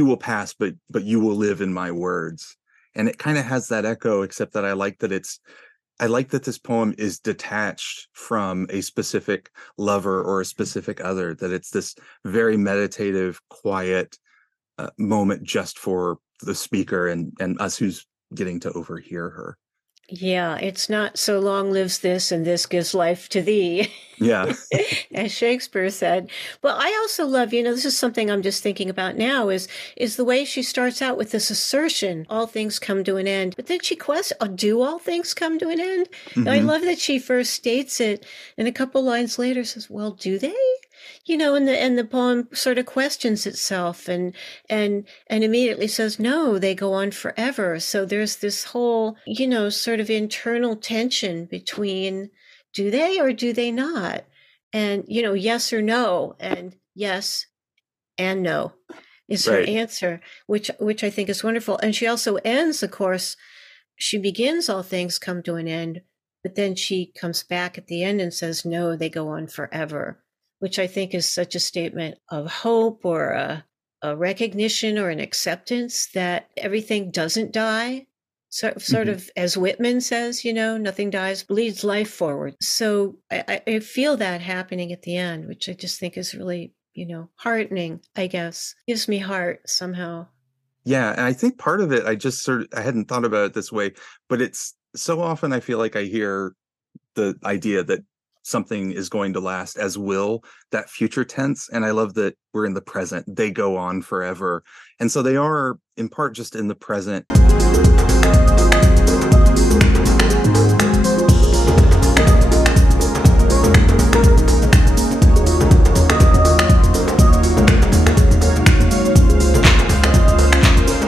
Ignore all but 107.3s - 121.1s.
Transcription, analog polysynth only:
X:1
M:4/4
L:1/8
Q:"Swing 16ths" 1/4=122
K:Bbm
V:1 name="Analog polysynth"
[CGA]6 [CGA]2 | [CGA]6 [CGA]2 | [DAB]6 [DAB]2 | [DAB]6 [DA]2 |
[EGd]6 [EGc]2 | [EGd]4- [EGd] [EGd]2 [EGd] | [DFc]6 [DB]2 |]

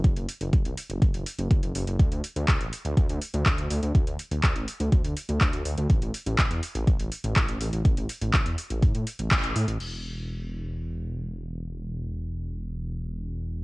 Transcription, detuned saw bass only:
X:1
M:4/4
L:1/16
Q:1/4=123
K:Ador
V:1 name="Detuned saw bass" clef=bass
F,,, F,,, z F,,, F,,, C,, z F,,, F,,, F,,, z F,,, F,,, F,,, F,,, F,,, | D,, D,, z D,, D,, A,,, z D,, D,, D,, z D,, D,, D,, D,, D,, | D,, D,, z D,, D,, A,,, z D,, D,, D,, z D,, D,, D,, D,, D,, | A,,, A,,, z A,,, A,,, E,, z A,,, A,,, A,,, z A,,, A,,, A,,, A,,, A,,, |
A,,, A,,, z A,,, A,,, E,, z A,,, A,, A,, z A,,, A,,, A,,, A,, A,,, | E,,,16- | E,,,16 |]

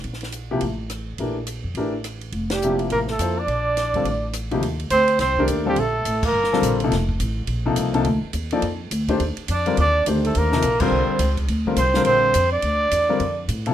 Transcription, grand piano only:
X:1
M:4/4
L:1/8
Q:"Swing" 1/4=210
K:Dm
V:1 name="Grand piano"
z3 [C,F,B,EG] z4 | [E,A,DGB] z3 [E,A,DGB] z3 | z2 [C,F,B,EG]3 z [F,B,EAc] z | z3 [D,G,CFA] z3 [D,,C,F,B,_EG] |
[K:Eblyd] z4 z [E,A,DGB]2 [D,G,CFA] | z4 z [D,G,CFA]2 [C,F,B,EA] | z4 z [C,F,B,EA]2 [C,F,B,EA] | z3 [F,B,EAd] z3 [E,A,DGc] |
z3 [D,G,CFB] z2 [E,A,DGc]2- | [E,A,DGc] [C,F,B,EA] z [D,G,CFB]3 z2 | z [D,G,CFB] z [D,G,CFB]3 z2 | z3 [D,G,CFB] z3 [C,F,B,_FA] |]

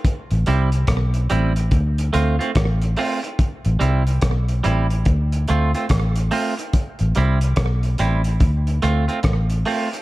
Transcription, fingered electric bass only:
X:1
M:4/4
L:1/16
Q:"Swing 16ths" 1/4=72
K:Am
V:1 name="Fingered electric bass" clef=bass
z A,,, C,,2 B,,,2 A,,,2 D,,2 D,, z A,,,2 z2 | z A,,, C,,2 B,,,2 A,,,2 D,,2 D,, z A,,,2 z2 | z A,,, C,,2 B,,,2 A,,,2 D,,2 D,, z A,,,2 z2 |]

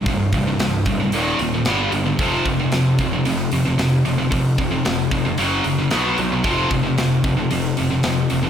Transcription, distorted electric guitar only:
X:1
M:4/4
L:1/16
Q:1/4=113
K:Fdor
V:1 name="Distorted electric guitar" clef=bass
[C,,G,,]2 [C,,G,,] [C,,G,,] [C,,G,,]2 [C,,G,,] [C,,G,,] [E,,B,,E,]2 [E,,B,,] [E,,B,,] [G,,D,G,]2 [G,,D,] [G,,D,] | [F,,C,F,]2 [F,,C,] [F,,C,] [F,,C,]2 [F,,C,] [F,,C,] [F,,C,]2 [F,,C,] [F,,C,] [F,,C,]2 [F,,C,] [F,,C,] | [F,,C,]2 [F,,C,] [F,,C,] [F,,C,]2 [F,,C,] [F,,C,] [^F,,^C,^F,]2 [F,,C,] [F,,C,] [=B,,F,=B,]2 [B,,F,] [B,,F,] | [F,,C,F,]2 [F,,C,] [F,,C,] [F,,C,]2 [F,,C,] [F,,C,] [F,,C,]2 [F,,C,] [F,,C,] [F,,C,]2 [F,,C,] [F,,C,] |]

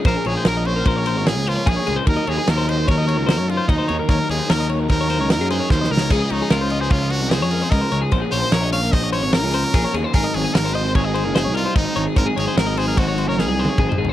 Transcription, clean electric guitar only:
X:1
M:5/4
L:1/16
Q:1/4=149
K:Ebdor
V:1 name="Clean electric guitar"
c A d c B e d B c d c d B A c d A d A c | B e d A B c e c d e d B c d B c e c d B | d B d c B e d B c d c d B A c d B e B d | A e d A B c e c d e d B c d B c e c d A |
c A d c B e d B c d c d B A c d A d A c | A e d A B c e c d e c B c d B c e c d A | c A d c B e c B c d c d B A c d A c A c |]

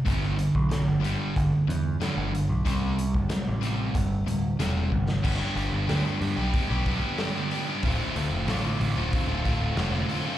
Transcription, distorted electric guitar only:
X:1
M:4/4
L:1/16
Q:1/4=93
K:Gmix
V:1 name="Distorted electric guitar" clef=bass
[G,,D,G,]2 [G,,D,]2 [G,,D,]2 [G,,D,G,]2 [G,,D,]2 [G,,D,]2 [G,,D,G,]2 [G,,D,]2 | [C,G,C]2 [C,G,]2 [C,G,]2 [C,G,C]2 [C,G,]2 [C,G,]2 [C,G,C]2 [C,G,]2 | [G,,D,G,B,DG]2 [G,B,DG]2 [G,,D,G,B,DG]2 [G,B,DG] [G,B,DG]2 [G,B,DG] [G,B,DG]2 [G,,D,G,B,DG] [G,B,DG] [G,B,DG] [G,B,DG] | [D,,A,,D,A,CF]2 [D,A,CF]2 [D,,A,,D,A,CF]2 [D,A,CF] [D,A,CF]2 [D,A,CF] [D,A,CF]2 [D,,A,,D,A,CF] [D,A,CF] [D,A,CF] [D,A,CF] |]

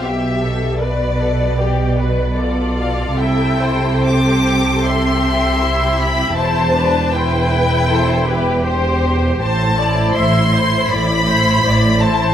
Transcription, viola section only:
X:1
M:4/4
L:1/8
Q:1/4=79
K:C
V:1 name="Viola section"
G2 B2 G B d2 | e c3 e4 | c B c B c B c2 | [K:Am] c d e c d c d c |]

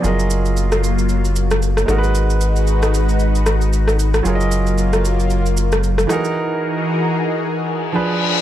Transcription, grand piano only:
X:1
M:4/4
L:1/8
Q:"Swing 16ths" 1/4=114
K:F#
V:1 name="Grand piano"
[F,EGAd]6- [F,EGAd] [G,DFAB]- | [G,DFAB]6- [G,DFAB] z | [F,EGAcd]6- [F,EGAcd] [=E,DFGA]- | [=E,DFGA]6 [=F,=D_A_c]2 |]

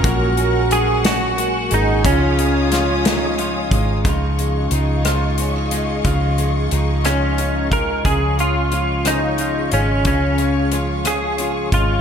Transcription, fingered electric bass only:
X:1
M:6/8
L:1/8
Q:3/8=60
K:Db
V:1 name="Fingered electric bass" clef=bass
B,,,4- B,,, A,,, | D,,4- D,, A,,, | D,,2 D,,4 | D,,2 D,,4 |
D,,4- D,, A,,, | D,,4- D,, A,,, |]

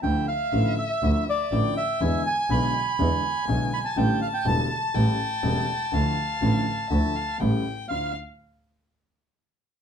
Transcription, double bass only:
X:1
M:4/4
L:1/8
Q:1/4=122
K:Dm
V:1 name="Double bass" clef=bass
D,, z A,,, z D,, z A,,, z | E,, z =B,,, z E,, z B,,, z | A,,, z E,,, z A,,, z E,,, z | D,, z A,,, z D,, z A,,, z |
D,, z6 z |]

